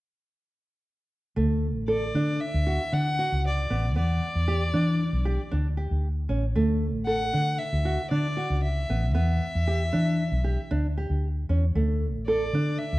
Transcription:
1.36 1.76 D2 medium
1.36 1.66 A3 medium
1.76 2.11 A1 medium
1.88 2.03 A4 medium
1.88 2.42 D5 medium
2.15 2.38 D3 medium
2.15 2.44 D4 medium
2.40 2.95 E5 medium
2.54 2.77 D2 medium
2.67 2.81 F#4 soft
2.92 3.28 D3 medium
2.92 3.07 D4 medium
2.92 3.44 F#5 medium
3.19 3.48 F#4 soft
3.32 3.67 C#2 medium
3.47 3.94 D5 medium
3.70 3.96 A1 medium
3.70 3.85 B3 medium
3.96 4.19 E2 medium
3.96 4.25 B3 medium
3.96 5.49 D5 medium
4.35 4.71 E2 medium
4.48 4.63 G4 medium
4.74 5.09 E3 medium
4.74 5.03 D4 medium
5.13 5.36 B1 medium
5.25 5.40 G4 medium
5.51 5.88 D2 medium
5.51 5.66 D4 medium
5.77 6.07 G4 medium
5.91 6.26 D2 medium
6.29 6.53 A1 medium
6.29 6.44 C#4 medium
6.56 6.95 D2 medium
6.56 6.85 A3 medium
6.95 7.30 A1 medium
7.06 7.22 A4 medium
7.06 7.60 F#5 medium
7.33 7.58 D3 medium
7.33 7.63 D4 medium
7.59 8.10 E5 medium
7.73 7.96 D2 medium
7.85 8.00 F#4 medium
8.11 8.47 D3 medium
8.11 8.26 D4 medium
8.11 8.59 D5 medium
8.37 8.67 F#4 soft
8.50 8.86 C#2 medium
8.63 9.11 E5 medium
8.90 9.14 A1 medium
8.90 9.04 B3 medium
9.14 9.39 E2 medium
9.14 9.44 B3 medium
9.14 10.67 E5 medium
9.55 9.90 E2 medium
9.67 9.82 G4 medium
9.93 10.29 E3 medium
9.93 10.22 D4 medium
10.32 10.56 B1 medium
10.44 10.59 G4 soft
10.71 11.07 D2 medium
10.71 10.86 D4 medium
10.97 11.27 G4 medium
11.10 11.46 D2 soft
11.49 11.73 E2 medium
11.49 11.64 C#4 soft
11.75 12.14 D2 medium
11.75 12.05 A3 medium
12.14 12.50 A1 medium
12.27 12.43 A4 medium
12.27 12.79 D5 medium
12.53 12.77 D3 medium
12.53 12.84 D4 medium
12.78 12.99 E5 medium
12.93 12.99 D2 medium

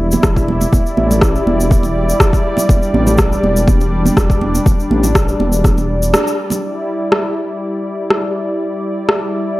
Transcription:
0.00 0.16 E1 loud
0.00 6.59 G3 medium
0.00 2.66 E4 medium
0.00 6.59 D5 medium
0.11 high conga loud
0.11 low conga medium
0.11 shaker medium
0.23 0.65 E1 medium
0.23 kick loud
0.23 cross-stick loud
0.23 muted conga soft
0.23 shaker medium
0.36 kick medium
0.36 shaker soft
0.48 high conga medium
0.48 low conga medium
0.61 muted conga medium
0.61 shaker medium
0.73 0.81 E1 loud
0.73 kick loud
0.73 high conga medium
0.73 shaker medium
0.86 shaker soft
0.97 1.39 A1 medium
0.97 high conga medium
1.11 muted conga medium
1.11 low conga medium
1.11 shaker medium
1.21 kick loud
1.21 cross-stick loud
1.21 shaker medium
1.35 shaker soft
1.47 2.13 E1 loud
1.47 high conga medium
1.60 shaker medium
1.71 kick loud
1.71 high conga medium
1.71 shaker medium
1.83 muted conga medium
1.83 shaker soft
2.09 shaker medium
2.20 kick loud
2.20 cross-stick loud
2.20 muted conga soft
2.20 shaker medium
2.33 kick medium
2.33 shaker soft
2.57 muted conga soft
2.57 low conga medium
2.57 shaker medium
2.69 2.77 E1 loud
2.69 6.59 D4 medium
2.69 kick loud
2.69 high conga medium
2.69 shaker medium
2.83 shaker soft
2.94 3.36 A1 medium
2.94 high conga loud
3.07 muted conga medium
3.07 low conga loud
3.07 shaker medium
3.18 kick loud
3.18 cross-stick loud
3.18 shaker medium
3.32 shaker soft
3.43 4.10 E1 loud
3.43 muted conga soft
3.43 high conga medium
3.56 shaker medium
3.68 kick loud
3.68 high conga loud
3.68 shaker medium
3.81 muted conga medium
3.81 shaker soft
4.06 high conga medium
4.06 low conga medium
4.06 shaker medium
4.17 4.59 E1 loud
4.17 kick loud
4.17 cross-stick loud
4.17 muted conga soft
4.17 shaker medium
4.30 kick medium
4.30 shaker soft
4.41 high conga medium
4.41 low conga medium
4.55 muted conga medium
4.55 shaker medium
4.66 4.74 E1 loud
4.66 kick loud
4.66 high conga medium
4.66 shaker medium
4.80 shaker soft
4.91 5.33 A1 medium
4.91 high conga loud
5.03 muted conga medium
5.03 low conga loud
5.03 shaker medium
5.15 kick loud
5.15 cross-stick loud
5.15 shaker medium
5.28 shaker soft
5.40 5.88 E1 loud
5.40 high conga medium
5.52 shaker medium
5.64 kick loud
5.64 cross-stick medium
5.64 high conga medium
5.64 shaker medium
5.78 muted conga medium
5.78 shaker soft
5.89 6.14 E1 medium
6.02 shaker medium
6.14 cross-stick loud
6.14 muted conga soft
6.14 shaker medium
6.27 shaker soft
6.50 muted conga medium
6.50 low conga medium
6.50 shaker medium
6.63 9.60 G3 medium
6.63 9.60 E4 medium
6.63 9.60 D5 medium
7.12 cross-stick medium
8.10 cross-stick medium
9.09 cross-stick medium

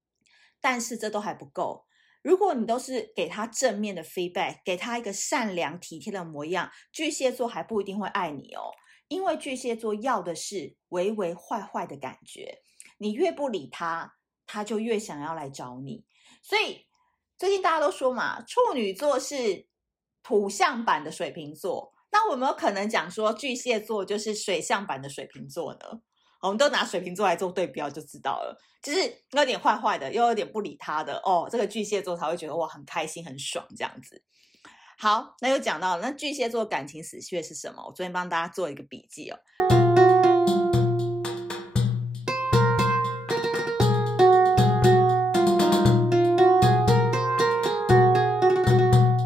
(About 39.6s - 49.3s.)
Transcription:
39.60 39.77 F#4 medium
39.60 40.40 G#4 medium
39.60 40.05 A#4 medium
39.70 40.02 F4 medium
39.70 riq medium
39.70 darbuka dum medium
39.83 darbuka ka soft
39.96 40.29 F#4 medium
40.09 riq soft
40.23 41.58 F4 medium
40.47 riq medium
40.73 riq soft
40.73 darbuka dum medium
40.99 riq soft
40.99 darbuka ka soft
41.25 riq soft
41.25 darbuka tek medium
41.37 riq soft
41.50 riq soft
41.50 darbuka tek medium
41.75 riq medium
41.75 darbuka dum medium
42.15 riq soft
42.27 42.79 C5 loud
42.27 darbuka ka soft
42.39 darbuka ka soft
42.52 43.30 A#4 medium
42.52 riq medium
42.52 darbuka dum medium
42.78 43.84 C5 loud
42.78 riq soft
42.78 darbuka dum medium
43.03 riq soft
43.03 darbuka ka soft
43.29 43.37 A#4 medium
43.29 riq soft
43.29 darbuka tek medium
43.37 43.43 A#4 medium
43.43 43.53 A#4 medium
43.43 riq soft
43.54 43.58 A#4 medium
43.54 riq soft
43.54 darbuka tek medium
43.59 43.67 A#4 medium
43.67 44.80 A#4 medium
43.80 44.57 G#4 medium
43.80 riq medium
43.80 darbuka dum medium
43.94 riq soft
44.06 riq soft
44.19 44.84 F#4 medium
44.19 riq soft
44.33 riq soft
44.45 riq soft
44.57 45.79 G#4 medium
44.57 riq medium
44.57 darbuka dum medium
44.82 45.41 F#4 medium
44.82 riq medium
44.82 darbuka dum medium
45.09 riq soft
45.09 darbuka ka soft
45.34 46.11 F4 medium
45.34 riq medium
45.34 darbuka tek medium
45.47 riq medium
45.47 darbuka ka medium
45.59 47.05 D#4 medium
45.59 riq medium
45.59 darbuka tek medium
45.72 riq medium
45.72 darbuka ka medium
45.85 riq medium
45.85 darbuka dum medium
45.98 darbuka ka soft
46.12 46.44 F4 medium
46.24 riq soft
46.38 47.68 F#4 medium
46.62 47.65 G#4 medium
46.62 riq medium
46.62 darbuka dum medium
46.87 47.39 A#4 medium
46.87 riq medium
46.87 darbuka dum medium
47.13 48.19 C5 medium
47.13 riq soft
47.13 darbuka ka soft
47.38 48.53 A#4 medium
47.38 riq soft
47.38 darbuka tek medium
47.51 riq soft
47.63 48.15 G#4 medium
47.63 riq soft
47.63 darbuka tek medium
47.89 48.42 F#4 medium
47.89 riq medium
47.89 darbuka dum medium
48.15 49.25 G#4 medium
48.42 48.49 F#4 medium
48.50 48.55 F#4 medium
48.55 48.63 F#4 medium
48.55 darbuka ka soft
48.64 48.70 F#4 medium
48.64 riq medium
48.64 darbuka dum medium
48.70 48.78 F#4 medium
48.79 49.25 F#4 soft
48.92 riq medium
48.92 darbuka dum medium
49.19 riq soft
49.19 darbuka ka soft

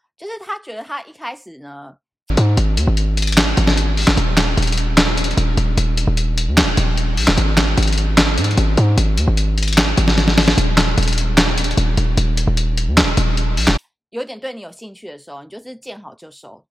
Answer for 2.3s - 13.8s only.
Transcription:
2.37 2.57 G#2 loud
2.37 closed hi-hat medium
2.57 2.79 G#1 loud
2.57 closed hi-hat medium
2.77 2.87 D#2 loud
2.77 closed hi-hat medium
2.87 3.55 G#1 loud
2.97 closed hi-hat medium
3.17 closed hi-hat medium
3.22 closed hi-hat medium
3.27 closed hi-hat medium
3.32 closed hi-hat medium
3.37 snare loud
3.37 clap medium
3.37 closed hi-hat medium
3.57 4.05 G#1 loud
3.57 closed hi-hat medium
3.67 snare medium
3.77 closed hi-hat medium
3.97 open hi-hat medium
4.07 4.17 G#1 loud
4.07 snare medium
4.07 clap medium
4.17 4.56 D#1 loud
4.17 closed hi-hat medium
4.37 snare medium
4.37 clap medium
4.37 closed hi-hat medium
4.57 5.34 D#1 loud
4.57 closed hi-hat medium
4.62 closed hi-hat medium
4.67 closed hi-hat medium
4.72 closed hi-hat medium
4.78 closed hi-hat medium
4.97 snare loud
4.97 clap medium
4.97 closed hi-hat medium
5.17 closed hi-hat medium
5.24 closed hi-hat medium
5.31 closed hi-hat soft
5.37 5.57 D#1 loud
5.37 closed hi-hat medium
5.57 5.77 D#1 loud
5.57 closed hi-hat medium
5.77 6.06 D#1 loud
5.77 closed hi-hat medium
5.97 closed hi-hat medium
6.07 6.49 D#1 loud
6.17 closed hi-hat medium
6.38 closed hi-hat medium
6.47 6.64 D#2 loud
6.57 snare loud
6.57 clap medium
6.57 closed hi-hat medium
6.62 6.77 D#1 loud
6.77 7.19 D#1 loud
6.77 closed hi-hat medium
6.97 closed hi-hat medium
7.17 7.27 A#1 loud
7.17 open hi-hat medium
7.27 7.37 D#1 loud
7.27 snare loud
7.27 clap medium
7.38 7.76 G#1 loud
7.38 closed hi-hat medium
7.57 snare medium
7.57 clap medium
7.57 closed hi-hat medium
7.77 8.39 G#1 loud
7.77 closed hi-hat medium
7.83 closed hi-hat medium
7.87 closed hi-hat medium
7.93 closed hi-hat medium
7.98 closed hi-hat medium
8.17 snare loud
8.17 clap medium
8.17 closed hi-hat medium
8.38 8.57 G#2 loud
8.38 closed hi-hat medium
8.44 closed hi-hat medium
8.51 closed hi-hat soft
8.57 8.77 G#1 loud
8.57 closed hi-hat medium
8.77 8.97 G#2 loud
8.77 closed hi-hat medium
8.98 9.19 G#1 loud
8.98 closed hi-hat medium
9.17 9.27 D#2 loud
9.17 closed hi-hat medium
9.28 9.95 G#1 loud
9.37 closed hi-hat medium
9.58 closed hi-hat medium
9.63 closed hi-hat medium
9.68 closed hi-hat medium
9.73 closed hi-hat medium
9.77 snare loud
9.77 clap medium
9.77 closed hi-hat medium
9.97 10.55 G#1 loud
9.97 closed hi-hat medium
10.08 snare medium
10.18 snare medium
10.18 closed hi-hat medium
10.28 snare medium
10.38 snare loud
10.38 open hi-hat medium
10.48 snare medium
10.58 10.96 D#1 loud
10.58 closed hi-hat medium
10.78 snare medium
10.78 clap medium
10.78 closed hi-hat medium
10.98 11.74 D#1 loud
10.98 closed hi-hat medium
11.03 closed hi-hat medium
11.08 closed hi-hat medium
11.13 closed hi-hat medium
11.18 closed hi-hat medium
11.37 snare loud
11.37 clap medium
11.37 closed hi-hat medium
11.58 closed hi-hat medium
11.64 closed hi-hat medium
11.71 closed hi-hat soft
11.77 11.97 D#1 loud
11.77 closed hi-hat medium
11.97 12.17 D#1 loud
11.97 closed hi-hat medium
12.17 12.46 D#1 loud
12.17 closed hi-hat medium
12.37 closed hi-hat medium
12.47 12.89 D#1 loud
12.57 closed hi-hat medium
12.78 closed hi-hat medium
12.87 13.04 D#2 loud
12.97 snare loud
12.97 clap medium
12.97 closed hi-hat medium
13.02 13.17 D#1 loud
13.17 13.59 D#1 loud
13.17 closed hi-hat medium
13.37 closed hi-hat medium
13.57 13.67 A#1 loud
13.57 open hi-hat medium
13.67 13.77 D#1 loud
13.67 snare loud
13.67 clap medium

